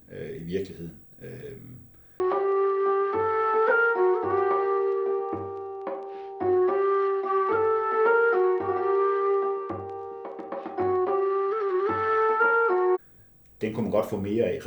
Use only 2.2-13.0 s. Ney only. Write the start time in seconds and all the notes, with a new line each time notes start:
Already playing: F#4
2.31 G4
3.13 A4
3.67 A#4 C5
3.97 F#4
4.15 A4
4.24 G4
6.42 F#4
6.68 G4
7.24 G4
7.52 A4 A#4
8.06 A#4
8.34 F#4
8.61 G4
10.79 F#4
11.06 G4 G#4
11.52 A4
11.61 G4
11.70 F#4
11.80 G4
11.87 A4
12.40 A#4
12.69 F#4